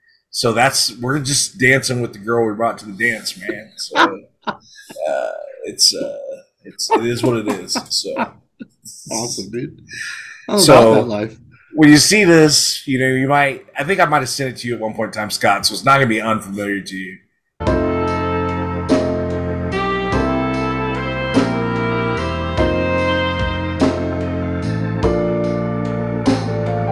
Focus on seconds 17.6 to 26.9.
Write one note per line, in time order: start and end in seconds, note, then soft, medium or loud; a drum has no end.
17.65 18.85 F1 loud
17.65 17.73 G3 medium
17.65 20.08 C4 medium
17.65 18.56 C4 medium
17.65 20.08 D#4 medium
17.65 18.56 D#4 medium
17.65 18.56 F4 medium
17.65 20.08 A4 medium
17.65 18.56 C5 medium
17.65 kick loud
17.65 ride medium
17.65 tambourine medium
17.70 18.59 A3 medium
17.70 19.28 C4 medium
17.70 19.28 D#4 medium
17.70 19.28 A4 medium
18.07 ride soft
18.07 tambourine medium
18.49 ride soft
18.89 19.67 F1 loud
18.89 19.79 A3 medium
18.89 19.79 C4 medium
18.89 19.79 D#4 medium
18.89 19.79 F4 medium
18.89 19.79 D#5 medium
18.89 snare loud
18.89 ride medium
18.89 tambourine medium
19.30 ride soft
19.71 20.09 B1 medium
19.71 20.10 G4 medium
19.71 ride soft
19.71 tambourine medium
20.11 21.31 C2 loud
20.11 21.31 C3 medium
20.11 22.53 G3 medium
20.11 22.53 A#3 medium
20.11 21.02 A#3 medium
20.11 22.53 C4 medium
20.11 21.02 C4 medium
20.11 20.19 D4 medium
20.11 22.53 E4 soft
20.11 21.32 E4 medium
20.11 21.02 G4 medium
20.11 20.94 A4 medium
20.11 21.02 C5 loud
20.11 kick loud
20.11 ride medium
20.11 tambourine medium
20.19 21.05 E4 medium
20.53 ride soft
20.53 tambourine medium
20.94 21.35 C5 medium
20.94 ride soft
21.34 22.12 A#1 loud
21.34 22.24 A#3 medium
21.34 22.24 C4 medium
21.34 22.24 E4 medium
21.34 22.55 E4 medium
21.34 22.25 G4 medium
21.34 22.55 G4 medium
21.34 22.16 A#4 loud
21.34 22.25 C5 medium
21.34 snare loud
21.34 ride medium
21.34 tambourine loud
21.76 ride soft
22.15 22.54 E1 medium
22.15 22.56 C5 loud
22.15 ride soft
22.15 tambourine medium
22.56 23.76 F1 loud
22.56 23.80 F3 medium
22.56 23.47 A#3 medium
22.56 23.80 C4 medium
22.56 23.47 C4 medium
22.56 23.79 D#4 medium
22.56 23.47 D#4 medium
22.56 24.18 D#4 medium
22.56 23.48 F4 medium
22.56 23.80 A#4 medium
22.56 24.17 C5 loud
22.56 23.48 C5 medium
22.56 kick loud
22.56 ride medium
22.56 tambourine medium
22.98 ride soft
22.98 tambourine medium
23.39 kick medium
23.39 ride soft
23.80 24.58 F1 loud
23.80 25.01 F3 medium
23.80 24.70 A3 medium
23.80 24.70 C4 medium
23.80 25.04 C4 medium
23.80 25.03 D#4 medium
23.80 24.70 D#4 medium
23.80 24.71 F4 medium
23.80 23.87 G4 medium
23.80 24.71 C5 medium
23.80 snare loud
23.80 ride medium
23.80 tambourine loud
23.87 25.01 A4 medium
24.21 24.40 D#5 medium
24.21 ride soft
24.42 24.61 F5 medium
24.62 25.00 A1 medium
24.62 25.01 A5 medium
24.62 ride soft
24.62 tambourine medium
25.02 26.22 A#1 loud
25.02 26.22 A#2 medium
25.02 26.91 F3 medium
25.02 26.91 A#3 medium
25.02 25.93 A#3 medium
25.02 25.93 D4 medium
25.02 26.91 D4 medium
25.02 25.93 F4 loud
25.02 26.91 A4 medium
25.02 25.93 A4 medium
25.02 25.93 D5 loud
25.02 kick loud
25.02 ride medium
25.02 tambourine medium
25.44 ride soft
25.44 tambourine soft
25.85 ride soft
26.25 26.91 A1 medium
26.25 26.45 G4 medium
26.25 26.45 C5 medium
26.25 snare loud
26.25 ride medium
26.25 tambourine loud
26.46 26.66 A4 medium
26.46 26.65 D5 medium
26.66 26.86 C5 medium
26.66 26.86 F5 medium
26.66 ride soft
26.87 26.91 D5 medium
26.87 26.91 G5 medium